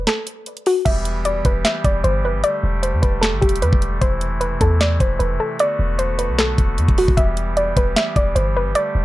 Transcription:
0.07 A4, snare, clap, closed hi-hat
0.27 closed hi-hat
0.46 closed hi-hat
0.57 closed hi-hat
0.66 F#4, open hi-hat
0.85 E1 E3 G3 B3 G4 E5, kick, closed hi-hat, crash
1.05 closed hi-hat
1.25 D5, closed hi-hat
1.45 E1 B4, kick, closed hi-hat
1.65 E5, snare, clap, closed hi-hat
1.84 E1 D5, kick, closed hi-hat
2.04 G1 C5, closed hi-hat
2.24 F#1 B4
2.34 G1
2.44 D3 G3 A3 D5, closed hi-hat
2.63 E1
2.83 C5, closed hi-hat
2.94 E2
3.02 E1 B4, kick, closed hi-hat
3.21 A4, snare, clap, closed hi-hat
3.33 G1
3.41 E1 G4, kick, closed hi-hat
3.49 closed hi-hat
3.56 closed hi-hat
3.62 E2 B4, closed hi-hat
3.73 E1, kick
3.82 closed hi-hat
4.01 E1 C3 E3 E4 C5, kick, closed hi-hat
4.21 closed hi-hat
4.41 B4, closed hi-hat
4.61 E2 A4, kick, closed hi-hat
4.81 D5, snare, clap, closed hi-hat
5.00 E1 C5, kick, closed hi-hat
5.19 E1 B4, closed hi-hat
5.40 A4
5.59 D3 B3 F#4 D5, closed hi-hat
5.79 E1
5.99 C5, closed hi-hat
6.19 B4, closed hi-hat
6.29 B1
6.39 A4, snare, clap, closed hi-hat
6.58 E1, kick, closed hi-hat
6.78 E2, closed hi-hat
6.88 E1, kick, closed hi-hat
6.98 F#4, open hi-hat
7.08 E1, kick
7.17 E1 E3 G3 G4 E5, kick, closed hi-hat
7.37 closed hi-hat
7.57 D5, closed hi-hat
7.77 E1 B4, kick, closed hi-hat
7.96 E5, snare, clap, closed hi-hat
8.16 E1 D5, kick, closed hi-hat
8.35 G1 C5, closed hi-hat
8.55 F#1 B4
8.66 G1
8.75 D3 A3 D5, closed hi-hat
8.95 E1

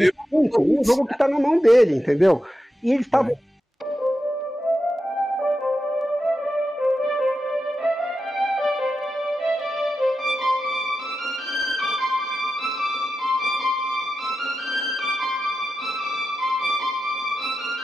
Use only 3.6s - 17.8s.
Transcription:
3.81 D5
4.02 C5
4.22 D5
4.61 E5
4.81 F5
5.01 G5
5.42 D5
5.61 C5
5.81 D5
6.21 E5
6.41 D5
6.81 C5
7.01 D5
7.22 C5
7.41 D5
7.81 E5
8.01 F5
8.21 G5
8.62 D5
8.82 C5
9.01 D5
9.42 E5
9.62 D5
10.01 C5
10.21 D6
10.42 C6
10.62 D6
11.01 E6
11.21 F6
11.42 G6
11.82 D6
12.01 C6
12.21 D6
12.62 E6
12.81 D6
13.22 C6
13.42 D6
13.63 C6
13.82 D6
14.21 E6
14.41 F6
14.62 G6
15.02 D6
15.22 C6
15.41 D6
15.82 E6
16.02 D6
16.42 C6
16.62 D6
16.82 C6
17.02 D6
17.42 E6
17.62 F6

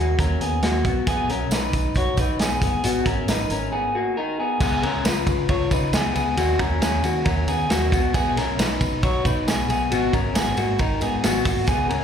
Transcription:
Already playing: D#2 A#3 F#4
0.18 D#2 C#4 A#4, kick, closed hi-hat
0.40 D#2 B3 G#4, closed hi-hat
0.62 D#2 A#3 F#4, snare, closed hi-hat
0.85 B1 B3 F#4, kick, closed hi-hat
1.07 B3 G#4, kick, closed hi-hat, tambourine
1.28 B1 C#4 A#4, closed hi-hat, tambourine
1.50 B1 D#4 B4, snare, closed hi-hat, tambourine
1.73 B1, kick, closed hi-hat, tambourine
1.95 B1 F#4 C#5, kick, closed hi-hat, tambourine
2.17 B1 D#4 B4, kick, closed hi-hat, tambourine
2.39 B1 B3 G#4, snare, closed hi-hat, tambourine
2.62 F#1 B3 G#4, kick, closed hi-hat, tambourine
2.83 G#1 B3 F#4, closed hi-hat, tambourine
3.06 G#1 C#4 A#4, kick, closed hi-hat, tambourine
3.27 G#1 D#4 B4, snare, closed hi-hat, tambourine
3.49 G#1 C#4 A#4, closed hi-hat, tambourine
3.72 B3 G#4
3.95 A#3 F#4
4.17 D#4 A#4
4.40 B3 G#4
4.60 C#2 B3 G#4, kick, crash, tambourine
4.82 C#2 C#4 A#4, ride
5.04 C#2 F4 B4, snare, ride, tambourine
5.27 C#3, kick, ride, tambourine
5.49 C#2 F4 C#5, kick, ride
5.71 C#3 D#4 B4, kick, ride, tambourine
5.93 C#2 B3 G#4, snare, ride, tambourine
6.15 C#2 B3 G#4, ride, tambourine
6.37 D#2 A#3 F#4, ride, tambourine
6.59 D#2 C#4 A#4, kick, ride, tambourine
6.81 D#2 C#4 G#4, snare, ride, tambourine
7.03 D#3 A#3 F#4, ride, tambourine
7.25 D#2 C#4 A#4, kick, ride, tambourine
7.48 D#3 B3 G#4, ride, tambourine
7.70 D#2 A#3 F#4, snare, ride, tambourine
7.92 B1 B3 F#4, kick, ride, tambourine
8.14 B3 G#4, kick, ride, tambourine
8.36 B1 C#4 A#4, snare, ride, tambourine
8.59 B1 D#4 B4, snare, ride, tambourine
8.81 B2, kick, ride, tambourine
9.03 B1 F#4 C#5, kick, ride, tambourine
9.25 B2 D#4 B4, kick, ride, tambourine
9.46 B1 B3 G#4, snare, ride, tambourine
9.69 B1 B3 G#4, ride, tambourine
9.91 G#1 B3 F#4, ride, tambourine
10.13 G#1 C#4 A#4, kick, ride, tambourine
10.35 G#1 B3 G#4, snare, ride, tambourine
10.57 G#2 A#3 F#4, ride, tambourine
10.78 G#1 D#4 A#4, kick, ride, tambourine
11.01 G#2 B3 G#4, ride, tambourine
11.23 G#1 B3 F#4, snare, ride, tambourine
11.45 G#1 A#3 F#4, kick, open hi-hat, ride, tambourine
11.67 C#2 B3 G#4, kick, hi-hat pedal, ride, tambourine
11.89 C#2 C#4 A#4, ride

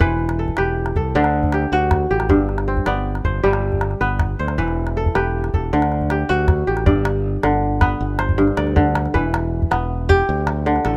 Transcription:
Already playing: G4 C5
0.00 E1 E3 B4, calabash thump
0.19 calabash click
0.29 calabash click
0.39 A4
0.48 calabash thump
0.57 E1 G4 B4, calabash click
0.86 calabash click
0.96 C2 A4, calabash thump
1.15 D2 D3 D4
1.24 calabash click
1.43 calabash thump
1.52 G4, calabash click
1.62 calabash click
1.72 D2 F#4
1.91 calabash thump, calabash click
2.11 A1 G4
2.20 calabash click
2.29 G1 G2, calabash thump
2.49 calabash click
2.58 calabash click
2.68 C4
2.77 calabash thump
2.86 G1 B3 D5, calabash click
3.15 calabash click
3.25 G1 C5, calabash thump
3.43 G1 G3 G4
3.53 calabash click
3.72 calabash thump
3.81 calabash click
3.91 calabash click
4.01 G1 B3 B4
4.20 calabash thump, calabash click
4.39 D2 C5
4.48 calabash click
4.58 E1 E3 B4, calabash thump
4.68 calabash click
4.87 calabash click
4.97 A4
5.06 calabash thump
5.15 E1 G4 B4, calabash click
5.44 calabash click
5.54 E1 A4, calabash thump
5.73 D2 D3
5.82 calabash click
5.92 calabash click
6.01 calabash thump
6.10 G4, calabash click
6.29 D2 F#4, calabash click
6.48 calabash thump, calabash click
6.67 A1 G4
6.77 calabash click
6.86 G1 G2 D5, calabash thump
7.05 calabash click
7.43 G1 D3, calabash click
7.81 B3 B4, calabash thump, calabash click
8.01 G1
8.19 C5, calabash click
8.29 calabash thump
8.38 G2
8.48 calabash click
8.57 D2 D5, calabash click
8.67 calabash click
8.76 D3, calabash thump, calabash click
8.95 calabash click
9.06 calabash click
9.14 E1 E3 B4, calabash thump
9.34 calabash click
9.62 calabash thump
9.71 E1 B3, calabash click
10.09 G4, calabash thump
10.29 D2
10.47 calabash click
10.66 D3, calabash click
10.76 calabash click
10.85 A1 A4, calabash click

